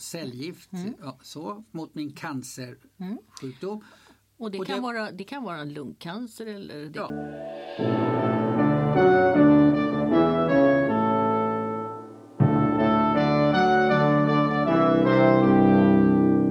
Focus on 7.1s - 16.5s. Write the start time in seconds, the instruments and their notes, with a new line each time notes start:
Already playing: tuba D2, french horn section A4 D5, trumpet section D5 F#5
7.78 tuba A1, trombone section A2, french horn section A3, trumpet section A4, tam-tam
8.17 tuba A1, trombone section A2, french horn section A3, trumpet section A4
8.56 tuba D2, trombone section D3, french horn section D4, trumpet section D5
8.94 tuba F#2, trombone section F#3, french horn section F#4, trumpet section F#5
9.33 tuba D2, trombone section D3, french horn section D4, trumpet section D5
9.71 tuba D2, trombone section D3, french horn section D4, trumpet section D5
9.91 tuba D2, trombone section D3, french horn section D4, trumpet section D5
10.10 tuba E2, trombone section E3, french horn section E4, trumpet section E5
10.48 tuba C#2, trombone section C#3, french horn section C#4, trumpet section C#5
10.87 tuba A1, trombone section A2, french horn section A3, trumpet section A4
12.39 tuba D2, trombone section A2, timpani D3, french horn section F#3 D4, trumpet section A4
12.76 trombone section A2, trumpet section A4
13.15 trombone section D3, french horn section F#3 D4, trumpet section D5
13.52 trombone section F#3, trumpet section F#5
13.89 trombone section D3, french horn section F#3 D4, trumpet section D5
14.27 trombone section D3, trumpet section D5
14.47 trombone section D3, trumpet section D5
14.66 tuba C2, french horn section E3 D4, trombone section E3, trumpet section E5
15.03 trombone section C3, trumpet section C5
15.41 trombone section G2, french horn section E3 D4, trumpet section G4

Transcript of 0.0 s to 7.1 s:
cellgift mm. Ja, så, mot min cancersjukdom. Och det, och kan det, vara, det kan vara en lungcancer eller det ja.